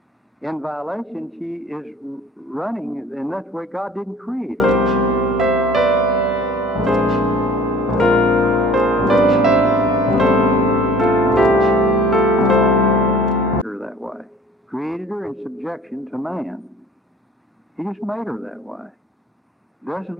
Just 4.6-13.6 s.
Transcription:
X:1
M:6/8
L:1/8
Q:3/8=53
K:C
V:1 name="Grand piano"
[Gc]2 [ce] [Bd]3 | [_Ac]3 [F_B]2 [Ac] | [Bd] [ce]2 [Ac]2 [FA] | [EG]2 [FA] [Ac]2 z |]
V:2 name="Grand piano"
[C,,G,B,CE]6 | [_B,,,_A,_B,CD]3 [B,,,A,B,CD]3 | [A,,,G,B,CD]3 [A,,,G,B,CD]3 | [C,,G,A,C]3 [C,,G,A,CE]3 |]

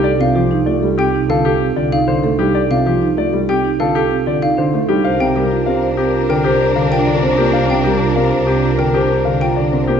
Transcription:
X:1
M:4/4
L:1/16
Q:1/4=96
K:Cdor
V:1 name="Xylophone"
z f z4 g z f z3 f z3 | z f z4 g z f z3 f z3 | z g z6 g z3 g z3 | z g z6 g z3 g z3 |]
V:2 name="Grand piano"
d z G z d z G z A G z d z c z G | d z G z d z G z A G z d z c z G | f z G z f z G z B G z f z d z G | f z G z f z G z B G z f z d z G |]
V:3 name="String section"
z16 | z16 | [DB]16- | [DB]12- [DB]3 z |]
V:4 name="Marimba"
A F G E F A C E F A C F E D A E | A F G E F A C E F A C F E D A E | c G B F G c C F z c z G F D c F | c G B F G c C F z c z G F D c F |]
V:5 name="Grand piano" clef=bass
z C, F, z A, G, z2 D, z2 D, z D, A, G, | z C, F, z A, G, z2 D, z2 D, z D, A, G, | z C, G, z C z3 D, z2 D, z D, C B, | z C, G, z C z3 D, z2 D, z D, C B, |]
V:6 name="Double bass" clef=bass
C,,16- | C,,16 | C,,16- | C,,16 |]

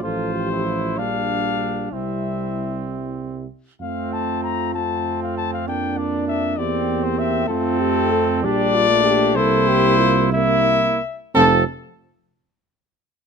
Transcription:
X:1
M:6/8
L:1/16
Q:3/8=64
K:F
V:1 name="Cornet"
c6 f6 | e8- e2 z2 | f2 a2 b2 a3 f a f | g2 d2 e2 d3 c e2 |
A6 d6 | c6 e6 | a2 z8 z2 |]
V:2 name="French horn"
A2 G2 F2 D6 | E8- E z3 | F12 | D6 G6 |
F2 G2 A2 G2 F2 G2 | A2 G2 F2 E3 z3 | C2 z8 z2 |]
V:3 name="Flugelhorn"
F3 E3 D6 | C8- C2 z2 | C6 C6 | D6 C6 |
C6 D6 | E6 E4 z2 | A2 z8 z2 |]
V:4 name="Trombone"
F,6 G,6 | G,8- G,2 z2 | A,6 A,6 | B,6 B,6 |
A,6 G,3 A,3 | B,6 B,4 z2 | F,2 z8 z2 |]
V:5 name="Tuba" clef=bass
A,,,6 B,,,6 | C,,8- C,,2 z2 | F,,12- | F,,6 E,,6 |
F,,6 B,,,6 | C,,8- C,,2 z2 | F,,,2 z8 z2 |]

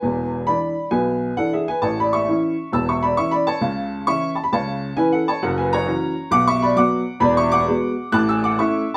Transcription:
X:1
M:4/4
L:1/16
Q:"Swing" 1/4=134
K:A
V:1 name="Upright piano"
[Bg]4 [db]4 [Bg]4 (3[Af]2 [Ge]2 [Bg]2 | (3[ca]2 [db]2 [ec']2- [ec']4 (3[ae']2 [ec']2 [db]2 (3[ec']2 [db]2 [ca]2- | [ca]4 [ec']2 a b [ca]4 (3[Bg]2 [Af]2 [ca]2 | (3[^Af]2 [Bg]2 [c^a]2- [ca]4 (3[fd']2 [ec']2 [db]2 [fd']4 |
(3[db]2 [ec']2 [fd']2- [fd']4 (3[af']2 [ge']2 [fd']2 [ec']3 z |]
V:2 name="Upright piano" clef=bass
[E,,,E,,]4 [E,DE]4 [B,,,B,,]4 [E,DE]4 | [A,,,A,,]4 [E,CE]4 [E,,,E,,]4 [E,CE]4 | [C,,C,]4 [E,CE]4 [C,,C,]4 [E,CE]4 | [F,,,F,,]4 [E,CF]4 [B,,,B,,]4 [F,B,F]4 |
[E,,,E,,]4 [G,B,F]4 [A,,,A,,]4 [A,CE]4 |]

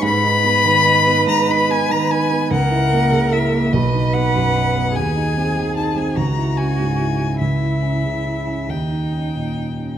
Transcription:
X:1
M:6/8
L:1/16
Q:3/8=49
K:G#m
V:1 name="Violin"
b6 a b g a g2 | f4 e2 d2 f4 | g4 =a g ^a2 g4 | e6 =g6 |]
V:2 name="Cello"
B12 | A6 B6 | G6 F6 | E6 D6 |]
V:3 name="Grand piano"
G,, D B, D, D B, G,, D B, D, D B, | C,, E A, C, E A, B,,, D B, F,, D B, | D,, D ^B, D, D B, C,, E C G,, E C | C,, E C C, E C D,, D C A,, D C |]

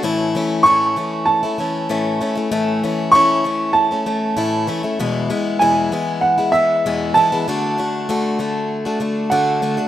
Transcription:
X:1
M:4/4
L:1/16
Q:1/4=97
K:A
V:1 name="Grand piano"
z4 c'4 a8 | z4 c'4 a8 | z4 g4 f2 e4 a2- | a12 f4 |]
V:2 name="Steel-string acoustic guitar"
[A,,E,A,CE]2 [E,A,CE]2 [A,,E,A,CE]2 [E,A,CE]3 [A,CE] [E,A,CE]2 [A,,E,A,CE]2 [E,A,CE] [A,CE] | [A,,E,A,CE]2 [E,A,CE]2 [A,,E,A,CE]2 [E,A,CE]3 [A,CE] [E,A,CE]2 [A,,E,A,CE]2 [E,A,CE] [A,CE] | [E,,B,,E,G,B,E]2 [E,G,B,E]2 [E,,B,,E,G,B,E]2 [E,G,B,E]3 [E,G,B,E] [E,G,B,E]2 [E,,B,,E,G,B,E]2 [E,G,B,E] [E,G,B,E] | [D,A,DF]2 [D,A,DF]2 [D,A,DF]2 [D,A,DF]3 [A,DF] [D,A,DF]2 [D,A,DF]2 [D,A,DF] [A,DF] |]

